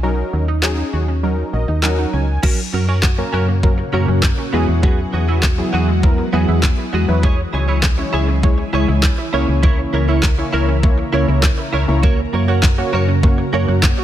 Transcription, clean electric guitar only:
2.43 2.59 C#4 medium
2.43 2.60 F#4 medium
2.43 2.60 A#4 medium
2.73 2.86 C#4 medium
2.73 2.86 F#4 medium
2.73 2.86 A#4 medium
2.88 3.01 C#4 medium
2.88 3.01 F#4 medium
2.88 3.01 A#4 medium
3.18 muted clean electric guitar stroke soft
3.33 3.49 C#4 medium
3.33 3.48 F#4 medium
3.33 3.47 A#4 medium
3.48 muted clean electric guitar stroke soft
3.63 muted clean electric guitar stroke soft
3.78 muted clean electric guitar stroke medium
3.93 4.09 C#4 medium
3.93 4.08 F#4 medium
3.93 4.07 A#4 medium
4.08 muted clean electric guitar stroke soft
4.38 muted clean electric guitar stroke medium
4.53 4.69 B3 medium
4.53 4.68 F#4 medium
4.53 4.67 G#4 medium
4.68 muted clean electric guitar stroke soft
4.83 4.99 B3 medium
4.83 5.00 F#4 medium
4.83 5.00 G#4 medium
5.13 5.26 B3 medium
5.13 5.26 F#4 medium
5.13 5.27 G#4 medium
5.28 5.42 B3 medium
5.28 5.41 F#4 medium
5.28 5.41 G#4 medium
5.43 muted clean electric guitar stroke soft
5.58 muted clean electric guitar stroke soft
5.73 5.89 B3 medium
5.73 5.88 F#4 medium
5.73 5.87 G#4 loud
5.88 muted clean electric guitar stroke medium
6.03 muted clean electric guitar stroke soft
6.18 muted clean electric guitar stroke soft
6.33 6.49 B3 medium
6.33 6.48 F#4 medium
6.33 6.47 G#4 medium
6.48 muted clean electric guitar stroke soft
6.63 muted clean electric guitar stroke soft
6.78 muted clean electric guitar stroke soft
6.93 7.09 B3 medium
6.93 7.08 F#4 medium
6.93 7.07 G#4 medium
7.08 muted clean electric guitar stroke soft
7.23 7.39 E4 medium
7.23 7.40 G#4 medium
7.23 7.40 C#5 medium
7.53 7.66 E4 medium
7.53 7.66 G#4 medium
7.53 7.67 C#5 medium
7.68 7.82 E4 medium
7.68 7.81 G#4 medium
7.68 7.81 C#5 medium
7.98 muted clean electric guitar stroke soft
8.13 8.29 E4 medium
8.13 8.28 G#4 medium
8.13 8.27 C#5 medium
8.28 muted clean electric guitar stroke soft
8.43 muted clean electric guitar stroke soft
8.58 muted clean electric guitar stroke soft
8.73 8.89 E4 medium
8.73 8.88 G#4 medium
8.73 8.87 C#5 loud
8.88 muted clean electric guitar stroke medium
9.18 muted clean electric guitar stroke soft
9.33 9.49 E4 medium
9.33 9.48 A#4 medium
9.33 9.47 C#5 medium
9.48 muted clean electric guitar stroke soft
9.63 9.79 E4 medium
9.63 9.80 A#4 medium
9.63 9.80 C#5 medium
9.93 10.06 E4 medium
9.93 10.06 A#4 medium
9.93 10.07 C#5 medium
10.08 10.22 E4 medium
10.08 10.21 A#4 medium
10.08 10.21 C#5 medium
10.38 muted clean electric guitar stroke soft
10.53 10.69 E4 medium
10.53 10.68 A#4 medium
10.53 10.67 C#5 medium
10.68 muted clean electric guitar stroke soft
10.83 muted clean electric guitar stroke soft
10.98 muted clean electric guitar stroke soft
11.13 11.29 E4 medium
11.13 11.28 A#4 medium
11.13 11.27 C#5 medium
11.28 muted clean electric guitar stroke soft
11.43 muted clean electric guitar stroke soft
11.58 muted clean electric guitar stroke soft
11.73 11.89 E4 medium
11.73 11.88 A#4 medium
11.73 11.87 C#5 medium
11.88 muted clean electric guitar stroke soft
12.03 12.19 F#4 medium
12.03 12.20 A#4 medium
12.03 12.20 C#5 medium
12.33 12.46 F#4 medium
12.33 12.46 A#4 medium
12.33 12.47 C#5 medium
12.48 12.62 F#4 medium
12.48 12.61 A#4 medium
12.48 12.61 C#5 medium
12.63 muted clean electric guitar stroke soft
12.78 muted clean electric guitar stroke soft
12.93 13.09 F#4 medium
12.93 13.08 A#4 medium
12.93 13.07 C#5 medium
13.08 muted clean electric guitar stroke soft
13.23 muted clean electric guitar stroke soft
13.38 muted clean electric guitar stroke soft
13.53 13.69 F#4 medium
13.53 13.68 A#4 medium
13.53 13.67 C#5 medium
13.68 muted clean electric guitar stroke medium
13.98 muted clean electric guitar stroke soft

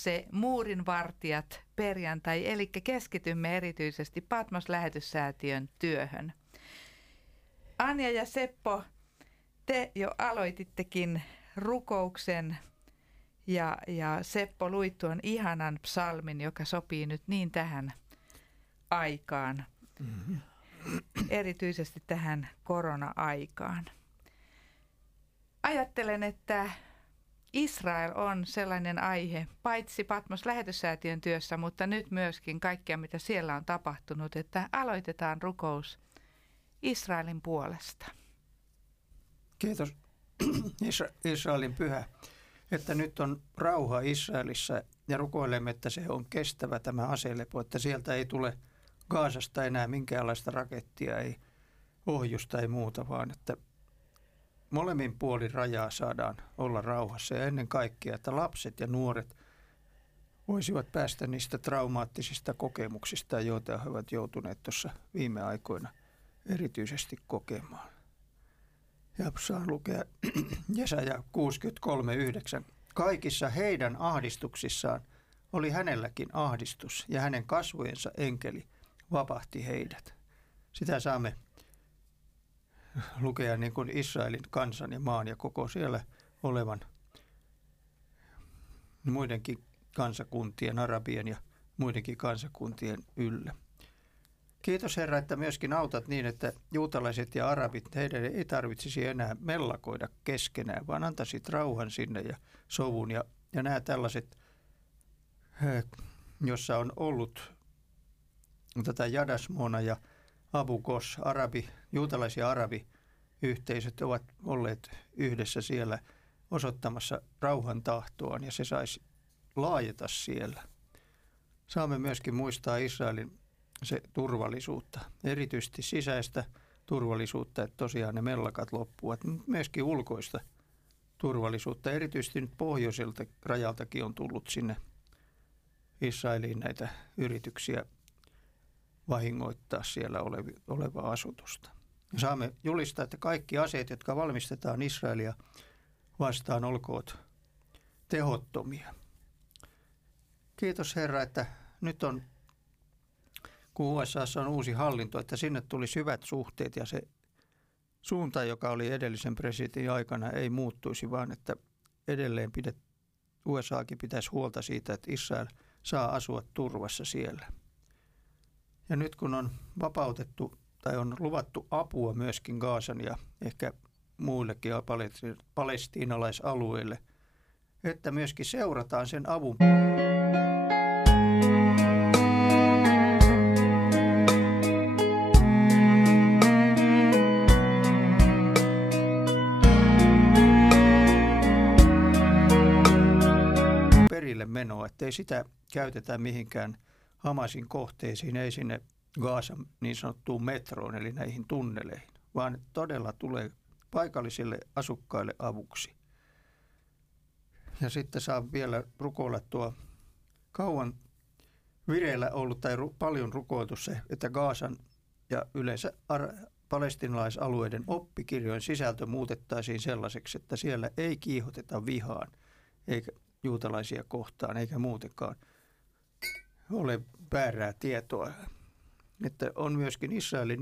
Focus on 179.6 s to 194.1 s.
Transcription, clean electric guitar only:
179.60 181.06 F3 medium
179.60 179.96 C#4 soft
179.60 180.33 F4 soft
179.60 180.70 G#4 soft
179.98 181.13 C#4 soft
180.34 181.13 F4 soft
180.70 181.06 G#4 soft
181.06 183.19 G#2 medium
181.06 182.83 G#4 soft
181.41 183.56 B3 soft
181.77 182.49 D#4 soft
182.50 183.91 D#4 soft
182.84 183.19 G#4 soft
183.20 185.34 G#2 medium
183.20 184.97 G#4 soft
183.56 184.27 B3 soft
183.92 184.62 D#4 soft
184.27 185.70 B3 soft
184.63 186.05 D#4 soft
184.99 185.34 G#4 medium
185.34 187.46 B2 medium
185.70 186.41 B3 soft
186.06 186.75 D#4 soft
186.76 188.18 D#4 soft
187.12 187.47 B4 soft
187.48 189.64 B2 medium
187.48 189.26 B4 medium
187.83 188.54 B3 soft
188.20 188.90 D#4 soft
188.55 189.71 B3 soft
188.91 189.71 D#4 soft
189.27 189.71 B4 soft
189.62 192.85 A#3 medium
189.98 191.05 F4 soft
190.35 191.86 G#4 medium
190.71 191.42 C#4 medium
191.07 191.86 F4 medium
191.42 192.17 C#4 soft
191.78 194.07 D#3 medium
192.14 193.20 D#4 soft
192.50 194.00 A#4 medium
192.86 194.07 F#3 medium
193.21 194.07 D#4 medium
193.56 193.99 C#4 medium
193.92 194.07 G#2 medium

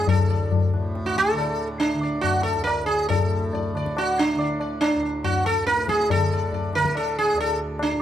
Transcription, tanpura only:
0.00 0.12 D2 medium
0.00 0.73 A2 medium
0.00 1.33 D3 medium
0.12 2.54 D2 medium
0.74 3.15 A2 medium
1.33 1.94 D3 medium
1.94 3.73 D3 soft
2.54 4.94 D2 soft
3.16 5.54 A2 medium
3.73 4.34 D3 medium
4.34 6.14 D3 medium
4.95 7.33 D2 soft
5.54 7.92 A2 medium
6.14 6.75 D3 medium
6.75 8.02 D3 medium
7.33 8.02 D2 medium
7.93 8.02 A2 medium

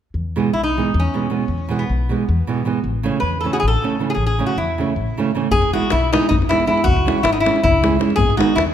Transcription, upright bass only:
0.14 0.38 E2 medium
0.54 0.78 B1 medium
0.94 1.06 E2 medium
1.48 1.72 E2 medium
1.89 2.13 B1 medium
2.29 2.41 E2 medium
2.84 3.08 A1 medium
3.22 3.46 E2 medium
3.63 3.75 A1 medium
4.16 4.40 A1 medium
4.56 4.81 E2 medium
4.96 5.08 A1 medium
5.51 5.75 E1 medium
5.92 6.16 B1 medium
6.31 6.63 E1 medium
6.84 7.08 C#2 medium
7.24 7.48 G#1 medium
7.63 7.96 C#2 medium
8.17 8.41 G#1 medium
8.57 8.73 D#2 medium

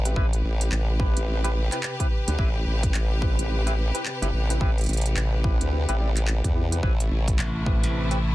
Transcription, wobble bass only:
0.00 0.15 A1 medium
0.16 0.42 A1 loud
0.44 0.70 A1 loud
0.72 1.14 A1 loud
1.17 1.69 A1 loud
2.28 2.37 D2 loud
2.39 2.65 A1 medium
2.66 2.92 A1 medium
2.94 3.36 A1 loud
3.39 3.92 A1 loud
4.22 4.31 G1 loud
4.33 4.59 A1 medium
4.61 4.87 A1 loud
4.89 5.15 A1 medium
5.16 5.58 A1 medium
5.61 5.86 D2 loud
5.89 6.42 A1 loud
6.44 6.81 E2 loud
6.83 7.09 A1 loud
7.11 7.37 A1 loud

